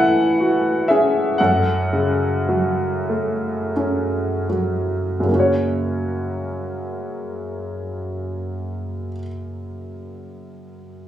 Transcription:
grand piano
Already playing: A2 E3 C#4 E4 A4 B4 E5 F#5 G#5
0.40 F#4
0.88 C#4 G#4 E5
1.38 F#2 A4 F#5
1.93 C#3
2.49 F#3
3.09 A3
3.76 C#4
4.49 F#3
5.20 F#2 C#3
5.28 A#3
5.32 C#4 F#4
5.39 C#5

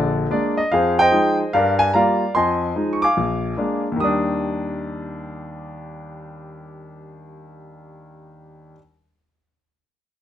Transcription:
grand piano
Already playing: A#1 D3 G#4 D5
0.30 G#3 A#3 D4 D5
0.57 D#5
0.72 F2 G#4 C5 F5
0.99 C5 D#5 G5
1.11 F3 G#3 D#4
1.53 G2 A#4 D5 F5
1.79 G#5
1.94 G3 A#3 F4 D5 F5 A#5
2.35 F2 F3 D#5 G#5 C6
2.75 F3 G#3 D#4
2.93 C#6
3.02 F5 G#5 D6
3.17 A#1
3.57 G#3 A#3 D4
3.92 D#2
3.96 D#3 G3
4.00 D4 D#6

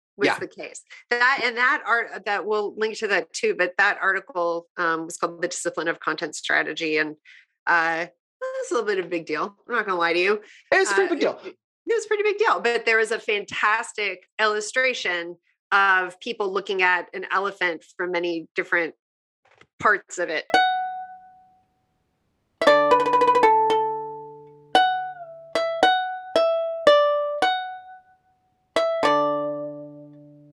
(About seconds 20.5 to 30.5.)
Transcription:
pipa
Already playing: F#3
20.54 F#5
22.61 E5
22.67 D3 D5
22.91 B4
23.00 B4
23.06 B4
23.13 B4
23.21 B4
23.27 B4
23.35 B4
23.43 A4
23.70 A4
24.75 F#5
25.24 E5
25.55 E5
25.83 F#5
26.36 E5
26.87 D5
27.42 F#5
28.76 E5
29.03 D3 D5

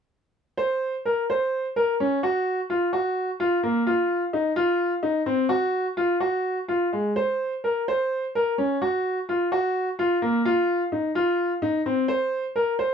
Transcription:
grand piano
0.57 C5
1.05 A#4
1.30 C5
1.76 A#4
2.00 C#4
2.23 F#4
2.70 F4
2.93 F#4
3.40 F4
3.63 A#3
3.87 F4
4.33 D#4
4.56 F4
5.03 D#4
5.26 C4
5.49 F#4
5.97 F4
6.20 F#4
6.68 F4
6.93 G#3
7.16 C5
7.64 A#4
7.88 C5
8.35 A#4
8.58 C#4
8.82 F#4
9.29 F4
9.52 F#4
9.99 F4
10.22 A#3
10.45 F4
10.92 D#4
11.15 F4
11.62 D#4
11.86 C4
12.08 C5
12.56 A#4
12.79 C5

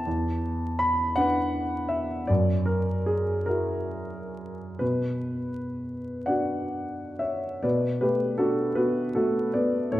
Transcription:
grand piano
Already playing: A5
0.07 E2
0.79 B5
1.16 D4 B4 F#5
1.89 E5
2.27 F#2 D5
2.65 A#4
3.06 G#4
3.46 E4 F#4 A#4
4.79 B2 B4
6.26 D4 F#4 D5 F#5
7.19 C#5 E5
7.62 B2 B4 D5
8.01 A3 G4 B4
8.38 D4 F#4 A4
8.75 B3 F#4 B4
9.15 A3 F#4 A4
9.53 B3 B4 D5
9.92 A2 A4 C#5

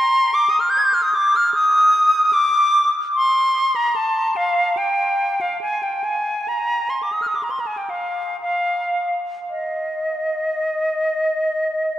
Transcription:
flute
Already playing: C6
0.34 D6
0.50 D#6
0.60 F6
0.70 G6
0.78 G#6
0.84 G6
0.94 F6
1.03 D#6
1.14 D6
1.36 F6
1.54 D#6
2.33 D6
3.16 C6
3.76 A#5
3.96 A5
4.36 F5
4.77 G5
5.41 F5
5.61 G#5
5.83 G5
6.04 G#5
6.48 A#5
6.90 C6
7.03 D6
7.12 D#6
7.22 F6
7.27 D#6
7.35 D6
7.43 A#5
7.51 C6
7.60 A#5
7.67 G#5
7.77 G5
7.90 F5
8.41 F5
9.50 D#5

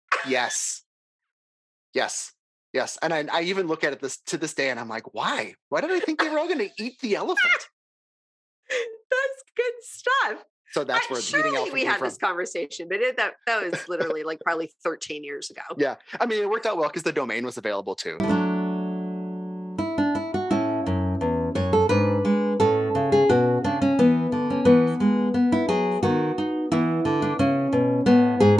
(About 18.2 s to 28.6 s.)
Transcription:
nylon-string guitar
18.23 D3
18.28 F#3 A3 D4
19.78 E4
19.98 D4
20.15 E4
20.34 F#4
20.51 A2 C#4 E4
20.86 F#2
21.21 E2
21.55 F#2 C#5
21.73 A4
21.89 G#2 D4 B4
22.25 G#3
22.60 A2 C#4 A4
22.95 C#3
23.12 G#4
23.29 B2 F#4
23.64 C#3 D4
23.82 C#4
23.99 E3 B3
24.32 D3
24.50 C#4
24.65 E3 B3
25.00 G#3
25.34 B3
25.52 E4
25.69 F#3 G#4
26.03 D#3 B3 F#4
26.38 D#4
26.72 E3 B3 E4
27.05 D3
27.22 D4
27.39 C#3 C#4
27.73 B2
28.06 A2 B3
28.40 G#2 G#4

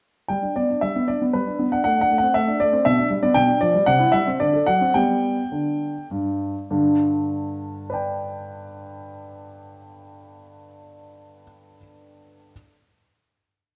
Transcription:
grand piano
0.28 G3 G5
0.42 D4
0.56 B3 D5
0.70 D4
0.81 G3 E5
0.96 B3
1.08 D4 D5
1.22 B3
1.33 G3 B4
1.47 D4
1.59 B3
1.72 D4 F#5
1.84 A3 F#5
1.98 D4 F#5
2.10 A3
2.18 F#5
2.23 C4
2.34 A3 E5
2.48 D4
2.60 A3 D5
2.73 C4
2.85 B2 E5
2.98 D4
3.10 G3
3.23 B3 D5
3.34 B2 G5
3.48 D4
3.61 F3 D5
3.74 G3
3.86 C3 F#5
3.99 E4
4.12 G3 E5
4.27 C4
4.40 D3 D5
4.54 A4
4.67 F#3 F#5
4.81 C4
4.94 G3 B3 G4 G5
5.52 D3
6.11 G2
6.71 G2 D3
7.90 B4 D5
7.94 G5

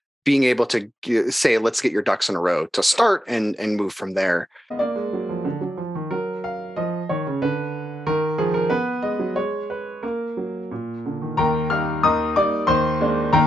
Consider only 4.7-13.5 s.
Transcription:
grand piano
Already playing: G#3 F5
4.79 A#3 D5
4.96 G#3
5.13 F#3
5.29 F3
5.45 D3
5.61 F#3
5.77 F3
5.95 D#3
6.11 F#3 A#4
6.44 F5
6.76 F3 D#5
7.09 D#3 C#5
7.27 C#3
7.42 D3 B4
8.07 D#3 A#4
8.38 F3 G#4
8.54 A#4
8.70 B3 B4
9.03 G#3 D#5
9.19 F#3
9.36 G#3 C#5
9.70 B4
10.03 A#3 A#4
10.37 F#3
10.71 A#2
11.06 D3
11.22 D#3
11.37 D#2 D#3 A#4 G5 A#5
11.70 G3 A#3 D#4 F5 F6
12.03 D#2 D#3 D#5 A#5 D#6
12.36 G3 A#3 D#4 D5 D6
12.67 D#2 D#3 C5 C6
13.00 G#3 A#3 D4
13.33 D#2 D#3 A#4 G5 A#5

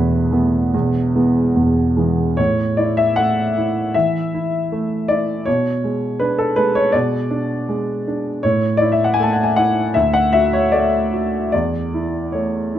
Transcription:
grand piano
Already playing: E1 E2 E3 A3 B3 E4 B4
0.31 E3 A3 B3
0.74 E1 E2
1.15 E3 G#3 B3
1.55 E1 E2
1.97 E3 G#3 B3
2.37 A2 C#5
2.77 E4 D5
2.97 E5
3.16 A3 F#5
3.58 E4
3.94 E3 E5
4.34 E4
4.72 A3
5.08 E4 D5
5.46 B2 C#5
5.84 G#3
6.20 D4 B4
6.38 A4
6.56 G#3 B4
6.75 C#5
6.92 B2 D5
7.31 D4
7.69 G#3
8.08 D4
8.43 A2 C#5
8.77 D5
8.82 E4
8.92 E5
9.04 F#5
9.14 G#5
9.20 A3 A5
9.33 F#5
9.44 G#5
9.56 E4 F#5
9.94 D2 E5
10.14 F#5
10.33 F#4 E5
10.53 C#5
10.72 A3 D5
11.13 F#4
11.52 E2 D5
11.94 E4
12.32 A3 C#5
12.75 E4

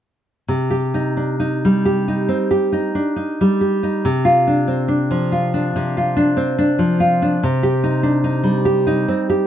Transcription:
nylon-string guitar
0.48 C3
0.70 G4
0.94 D#4
1.17 D4
1.40 D#4
1.65 G3
1.85 G4
2.08 D#4
2.29 C4
2.51 G4
2.72 D#4
2.95 D4
3.16 D#4
3.41 G3
3.61 G4
3.83 D#4
4.05 C3
4.25 F4
4.47 D4
4.68 C4
4.88 D4
5.11 F3
5.32 F4
5.54 D4
5.76 C3
5.97 F4
6.17 D4
6.37 C4
6.59 D4
6.79 F3
7.00 F4
7.22 D4
7.43 C3
7.63 G4
7.84 D#4
8.03 D4
8.24 D#4
8.44 G3
8.65 G4
8.87 D#4
9.08 C4
9.30 G4

